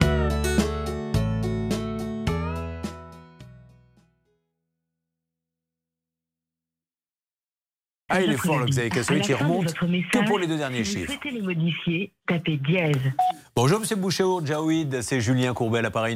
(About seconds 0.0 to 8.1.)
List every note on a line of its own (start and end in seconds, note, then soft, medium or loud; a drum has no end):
0.01 0.96 D2 medium
0.01 2.27 D3 medium
0.01 0.30 F#4 medium
0.01 0.27 B4 medium
0.01 0.28 E5 medium
0.01 kick loud
0.01 closed hi-hat medium
0.27 0.44 E4 medium
0.27 2.25 A4 medium
0.27 2.26 D5 medium
0.27 closed hi-hat medium
0.44 0.58 F#4 medium
0.58 1.70 A3 medium
0.58 0.86 G#4 medium
0.58 snare loud
0.58 closed hi-hat medium
0.86 1.15 F#4 medium
0.86 closed hi-hat medium
1.14 2.09 A1 medium
1.14 2.27 A2 medium
1.14 1.43 A4 medium
1.14 kick loud
1.14 closed hi-hat medium
1.43 1.99 F#4 medium
1.43 closed hi-hat medium
1.71 2.24 A3 medium
1.71 snare loud
1.71 closed hi-hat medium
1.99 2.24 F#4 medium
1.99 closed hi-hat medium
2.27 6.79 E2 medium
2.27 3.22 E2 medium
2.27 2.84 G#4 medium
2.27 2.53 A4 medium
2.27 2.54 D5 medium
2.27 kick loud
2.27 closed hi-hat medium
2.53 3.11 B3 medium
2.53 4.51 B4 medium
2.53 4.52 E5 medium
2.53 closed hi-hat soft
2.83 3.95 E3 medium
2.83 3.39 F#4 soft
2.83 snare loud
2.83 closed hi-hat medium
3.12 3.68 B3 medium
3.12 closed hi-hat medium
3.39 4.35 B1 medium
3.39 3.96 B2 medium
3.39 4.25 F#4 medium
3.39 kick medium
3.39 closed hi-hat medium
3.69 6.80 B3 medium
3.69 closed hi-hat soft
3.97 4.50 E3 medium
3.97 snare medium
3.97 closed hi-hat medium
4.25 4.50 G#4 medium
4.25 closed hi-hat medium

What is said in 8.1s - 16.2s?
Ah, il est fort la fin de remonte que pour les deux derniers si vous chiffres. souhaitez les modifier, tapez dièse. Bonjour Monsieur Bouchaour Jaouid, c'est Julien Courbet à l'appareil.